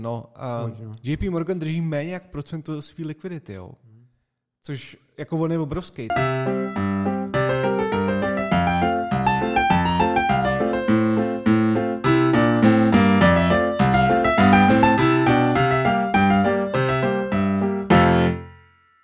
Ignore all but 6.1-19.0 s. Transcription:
<<
  \new Staff \with { instrumentName = "Grand piano" } { \time 2/4 \key f \major \tempo 4 = 102 e''2 | d''16 c''16 bes'16 a'16 bes'16 c''16 d''16 e''16 | f''16 g''16 f''8. a''8 g''16 | a''16 bes''16 a''16 g''16 f''16 d''8 c''16~ |
c''2~ | c''4. r8 | d''16 e''16 d''8. f''8 e''16 | f''16 g''8 a''8. g''8 |
f''16 e''16 f''8 g''16 f''16 d''8 | c''16 e''16 c''8 e''4 | <f, c a c' f' a' f''>8 r4. | }
  \new Staff \with { instrumentName = "Grand piano" } { \time 2/4 \key f \major c8 <g c' g'>8 g,8 <g c' g'>8 | c8 <g c' g'>8 g,8 <g c' g'>8 | f,8 <a c' f'>8 c,8 <a c' f'>8 | f,8 <a c' f'>8 c,8 <a c' f'>8 |
a,8 <a c' f'>8 a,8 <a c' f'>8 | <c e'>8 <bes, d'>8 <a, c'>8 <g, bes>8 | f,8 <a c' f'>8 c,8 <a c' f'>8 | <g, b>8 <a, c'>8 <c e'>8 <b, d'>8 |
c8 <g bes g'>8 g,8 <g bes g'>8 | c8 <g bes g'>8 g,8 <g bes g'>8 | r2 | }
>>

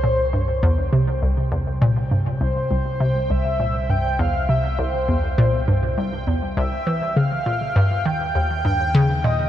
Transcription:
<<
  \new Staff \with { instrumentName = "Synth texture" } { \time 4/4 \key c \phrygian \tempo 4 = 101 g''1~ | g''1~ | g''1~ | g''1 | }
  \new Staff \with { instrumentName = "Soft synth lead" } { \time 4/4 \key c \phrygian c''4. r2 r8 | c''4. e''4 g''8 f''8 e''8 | c''2 r4 e''4 | f''4. g''2 ees''8 | }
  \new Staff \with { instrumentName = "Synth arpeggio sound" } { \clef bass \time 4/4 \key c \phrygian bes,8 g,8 e,8 c8 c,8 e,8 bes,8 g,8 | c,8 c,8 c8 c,8 bes,8 g,8 e,8 c8 | c,8 e,8 bes,8 g,8 c,8 e,8 c,8 e8 | des8 bes,8 g,8 ees8 ees,8 g,8 des8 bes,8 | }
  \new Staff \with { instrumentName = "Synth drone" } { \clef bass \time 4/4 \key c \phrygian c,1~ | c,1~ | c,1 | ees,1 | }
>>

